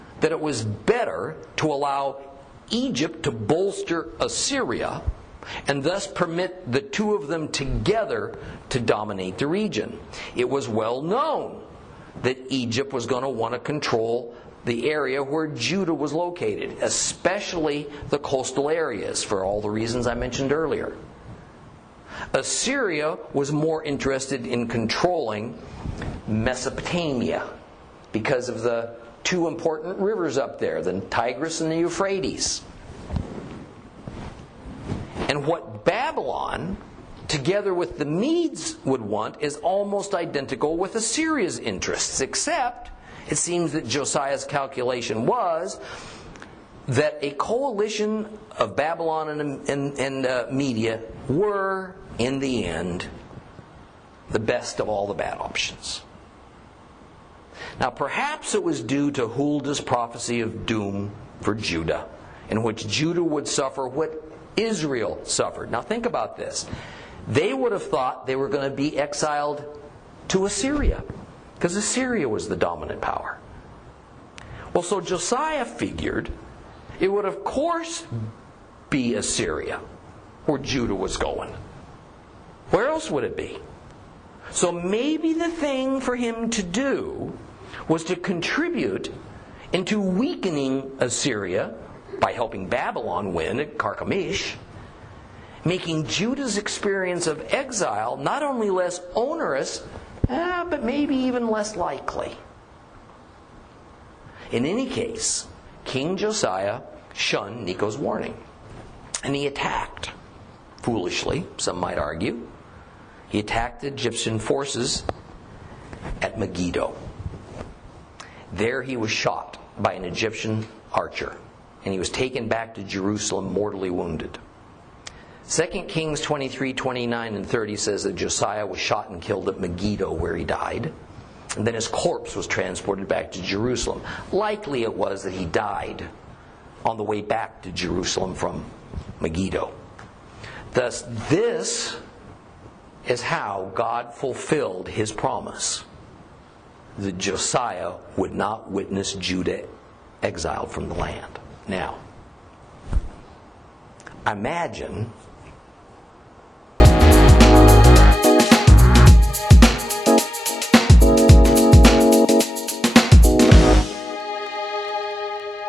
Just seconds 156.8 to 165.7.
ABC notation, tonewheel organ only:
X:1
M:4/4
L:1/16
Q:"Swing 16ths" 1/4=108
K:G#m
V:1 name="Tonewheel organ"
[B,DFG]6- [B,DFG] [B,DFG] z2 [B,DFG] z4 z | z6 z [A,CEG] z6 [A,CEG]2- | [A,CEG]6- [A,CEG] [A,CEG] z6 [B,DFG]2 | [B,DFG]2 z12 z2 |]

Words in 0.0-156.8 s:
that it was better to allow Egypt to bolster Assyria and thus permit the two of them together to dominate the region. It was well known that Egypt was going to want to control the area where Judah was located, especially the coastal areas, for all the reasons I mentioned earlier. Assyria was more interested in controlling Mesopotamia because of the two important rivers up there, the Tigris and the Euphrates. And what Babylon, together with the Medes, would want is almost identical with Assyria's interests, except it seems that Josiah's calculation was that a coalition of Babylon and, and, and uh, Media were, in the end, the best of all the bad options. Now, perhaps it was due to Huldah's prophecy of doom for Judah, in which Judah would suffer what Israel suffered. Now, think about this. They would have thought they were going to be exiled to Assyria, because Assyria was the dominant power. Well, so Josiah figured it would, of course, be Assyria, where Judah was going. Where else would it be? So maybe the thing for him to do was to contribute into weakening Assyria by helping Babylon win at Carchemish, making Judah's experience of exile not only less onerous, eh, but maybe even less likely. In any case, King Josiah shunned Necho's warning. And he attacked. Foolishly, some might argue. He attacked the Egyptian forces at Megiddo. There he was shot by an Egyptian archer, and he was taken back to Jerusalem mortally wounded. 2 Kings 23, 29, and 30 says that Josiah was shot and killed at Megiddo, where he died. And then his corpse was transported back to Jerusalem. Likely it was that he died on the way back to Jerusalem from Megiddo. Thus, this is how God fulfilled his promise that Josiah would not witness Judah exiled from the land. Now, imagine